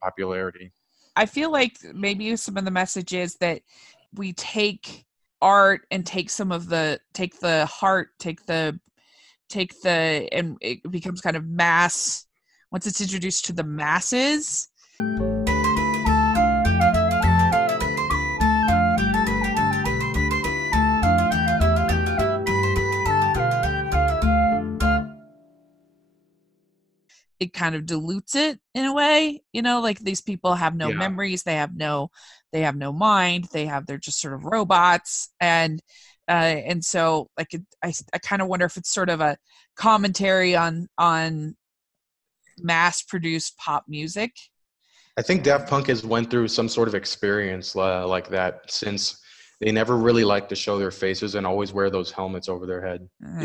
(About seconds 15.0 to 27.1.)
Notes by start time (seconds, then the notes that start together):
Already playing: A2 A3 C4 D4 F4 G4 G5 G6
15.17 A1 G4 A4 C#5
15.47 D2 D3 B4 B5 B6
15.64 C5 C6
15.75 D2 D4 E4 F4 B4 B5 B6
15.94 B4
16.05 D2 A3 A4 A5 A6 B6
16.34 C2 D4 E4 F4 F5 F6
16.64 F2 F3 G4 G5 G6
16.80 F4 F5 F6
16.92 F2 C4 E4 F4 A4 E5 E6
17.08 F4 F5 F6
17.20 F2 C3 A4 A5 B6
17.28 A6
17.39 G4
17.51 C4 F4 A4 F5 F6
17.67 E4 E5 E6
17.79 D2 D3 B4 B5 B6
17.97 C5 C6 C7
18.09 D2 D4 F4 A4 B4 D6 B6
18.14 B5
18.38 D2 A3 A4 A5 A6
18.63 G6
18.67 F2 D4 F4 A4 F5 G6
18.73 F6
18.96 G1 G3 G4 G5 G6
19.14 A4 A5 A6
19.26 G1 G4 A4 B4 B5 B6
19.42 G4 G5
19.54 G1 A4 A5 A6
19.58 D3
19.71 G4 G5
19.84 B1 G4 A4 B4 B5 B6
20.01 C5 C7
20.14 D2 D3 B4 B5 B6
20.31 C5 C6 C7
20.43 D2 D4 E4 F4 B4 B5 B6
20.72 D2 A3 A4 A5 A6
21.02 F2 D4 E4 F4 F5 F6
21.18 F4
21.30 E2 E3 G4 G5 G6
21.46 F4 F5
21.59 E2 B3 E4 G4 E5 E6
21.76 F4 F5 F6
21.88 E2 B2 G4 G5 A6
21.93 G6
22.06 F4
22.18 G2 B3 E4 G4 E5 E6
22.46 G2 G3 B4 B5 B6
22.63 C5 C6
22.76 G2 G4 A4 B4 B5 B6
22.92 B4
23.05 G2 D3 A4 A5 B6
23.11 A6
23.22 G4
23.34 B2 F4 G4 A4 B4 G5 F6
23.39 F5
23.51 F4
23.63 D2 D3 G4 G5 G6
23.92 D2 D4 F4 A4 F5 F6
24.08 E4 E5 E6
24.22 D2 A3 F4 F5 F6
24.51 F2 D4 F4 A4
24.80 D2 A2 D3 A3 F4 D5 F5 F6